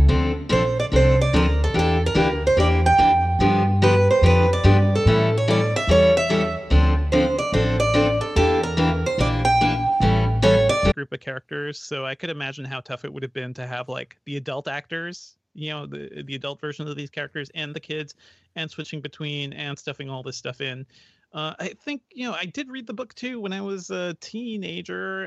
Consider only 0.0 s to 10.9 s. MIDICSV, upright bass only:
0, 0, Header, 1, 2, 480
1, 0, Start_track
1, 0, Key_signature, -1, "minor"
1, 0, Tempo, 413223
1, 109, Time_signature, 4, 2, 24, 8
1, 12687, End_track
2, 0, Start_track
2, 0, Title_t, "Upright bass"
2, 0, Program_c, 0, 32
2, 97, Note_on_c, 0, 38, 77
2, 486, Note_off_c, 0, 38, 0
2, 583, Note_on_c, 0, 34, 75
2, 994, Note_off_c, 0, 34, 0
2, 1066, Note_on_c, 0, 36, 67
2, 1476, Note_off_c, 0, 36, 0
2, 1551, Note_on_c, 0, 38, 83
2, 1959, Note_off_c, 0, 38, 0
2, 2025, Note_on_c, 0, 40, 83
2, 2412, Note_off_c, 0, 40, 0
2, 2500, Note_on_c, 0, 38, 78
2, 2914, Note_off_c, 0, 38, 0
2, 2983, Note_on_c, 0, 40, 76
2, 3395, Note_off_c, 0, 40, 0
2, 3470, Note_on_c, 0, 41, 87
2, 3880, Note_off_c, 0, 41, 0
2, 3938, Note_on_c, 0, 43, 86
2, 4713, Note_off_c, 0, 43, 0
2, 4895, Note_on_c, 0, 41, 75
2, 5312, Note_off_c, 0, 41, 0
2, 5387, Note_on_c, 0, 43, 76
2, 5798, Note_off_c, 0, 43, 0
2, 5870, Note_on_c, 0, 45, 79
2, 6641, Note_off_c, 0, 45, 0
2, 6822, Note_on_c, 0, 40, 68
2, 7595, Note_off_c, 0, 40, 0
2, 7792, Note_on_c, 0, 38, 75
2, 8561, Note_off_c, 0, 38, 0
2, 8738, Note_on_c, 0, 33, 78
2, 9512, Note_off_c, 0, 33, 0
2, 9707, Note_on_c, 0, 40, 84
2, 10476, Note_off_c, 0, 40, 0
2, 10659, Note_on_c, 0, 34, 66
2, 11431, Note_off_c, 0, 34, 0
2, 11619, Note_on_c, 0, 33, 86
2, 12389, Note_off_c, 0, 33, 0
2, 12577, Note_on_c, 0, 28, 77
2, 12687, Note_off_c, 0, 28, 0
2, 12687, End_track
0, 0, End_of_file